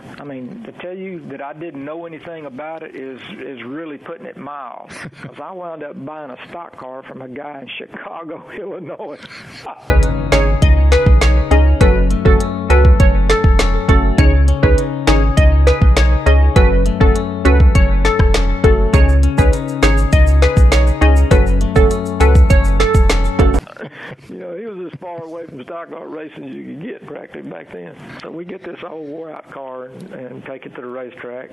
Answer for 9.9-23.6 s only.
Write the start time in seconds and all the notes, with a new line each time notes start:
Already playing: C#3 C#4 D#4 G#4, impact
10.03 D#4, closed hi-hat
10.32 G#1 C#4 D#4 G#4 C#5, snare, closed hi-hat
10.62 C#2 D#4 D#5, kick, closed hi-hat
10.92 G#4 B4, snare, closed hi-hat
11.06 B1, kick
11.21 D#4 C#5, snare, closed hi-hat
11.51 C#2 C#4 D#4 G#4 D#5, closed hi-hat
11.80 F#1 F#2 C#4 F#4 A4 B4, kick, closed hi-hat
12.11 A3, closed hi-hat
12.25 F#1 C#4 F#4 A4, kick
12.40 C#4, closed hi-hat
12.70 C#2 C#4 F#4 A4 B4, closed hi-hat
12.85 kick
13.00 F#1 C#4 C#5, kick, closed hi-hat
13.29 A4, snare, closed hi-hat
13.44 E1, kick
13.59 C#4, snare, closed hi-hat
13.88 F#1 A3 C#4 F#4 A4, kick, closed hi-hat
14.18 C#2 C#3 C#4 D#4 G#4 C#5, kick, closed hi-hat
14.48 C#4, closed hi-hat
14.63 C#2 C#4 D#4 G#4 B4, kick
14.78 D#4, closed hi-hat
15.07 G#1 C#4 D#4 G#4 C#5, snare, closed hi-hat
15.37 C#2 D#4 D#5, kick, closed hi-hat
15.67 G#4 B4, snare, closed hi-hat
15.82 B1, kick
15.97 D#4 C#5, snare, closed hi-hat
16.26 C#2 C#4 D#4 G#4 D#5, closed hi-hat
16.56 F#1 F#2 C#4 F#4 A4 B4, kick, closed hi-hat
16.86 A3, closed hi-hat
17.00 F#1 C#4 F#4 A4, kick
17.16 C#4, closed hi-hat
17.45 C#2 C#4 F#4 A4 B4, closed hi-hat
17.60 kick
17.75 F#1 C#4 C#5, kick, closed hi-hat
18.05 A4, snare, closed hi-hat
18.19 E1, kick, cross-stick
18.34 C#4, snare, closed hi-hat
18.64 F#1 A3 C#4 F#4 A4, kick, closed hi-hat
18.93 C#2 C#3 C#4 D#4 G#4 C#5, kick, closed hi-hat, shaker
19.09 shaker
19.23 C#4, closed hi-hat
19.38 C#2 C#4 D#4 G#4 B4, kick, shaker
19.53 D#4, closed hi-hat, shaker
19.68 shaker
19.83 G#1 C#4 D#4 G#4 C#5, snare, closed hi-hat, shaker
19.98 shaker
20.12 C#2 D#4 D#5, kick, closed hi-hat, shaker
20.27 shaker
20.42 G#4 B4, snare, closed hi-hat
20.57 B1, kick, shaker
20.72 D#4 C#5, snare, closed hi-hat, shaker
20.87 shaker
21.01 C#2 C#4 D#4 G#4 D#5, closed hi-hat
21.16 shaker
21.31 F#1 F#2 C#4 F#4 A4 B4, kick, closed hi-hat, shaker
21.47 shaker
21.61 A3, closed hi-hat
21.76 F#1 C#4 F#4 A4, kick, shaker
21.91 C#4, closed hi-hat, shaker
22.06 shaker
22.20 C#2 C#4 F#4 A4 B4, closed hi-hat, shaker
22.35 kick, shaker
22.50 F#1 C#4 C#5, kick, closed hi-hat, shaker
22.64 shaker
22.80 A4, snare, closed hi-hat
22.94 E1, kick, shaker
23.09 C#4, snare, closed hi-hat, shaker
23.25 shaker
23.39 F#1 A3 C#4 F#4 A4, kick, closed hi-hat, high timbale
23.54 high timbale, shaker